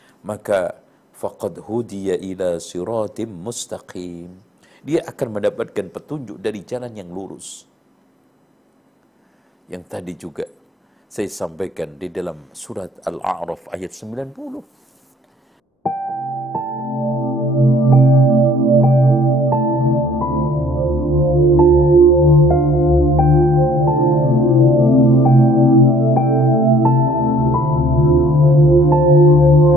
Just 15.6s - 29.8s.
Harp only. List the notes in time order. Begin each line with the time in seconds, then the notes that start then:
15.85 G5
16.55 A5
17.92 G5
18.83 G5
19.52 A5
20.21 B5
21.59 A5
22.50 F5
23.18 G5
23.87 A5
25.25 G5
26.16 G5
26.85 A5
27.54 B5
28.92 A5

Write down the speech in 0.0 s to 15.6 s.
maka faqad hudiya ila siratim mustaqim. Dia akan mendapatkan petunjuk dari jalan yang lurus. Yang tadi juga saya sampaikan di dalam surat Al-A'raf ayat 90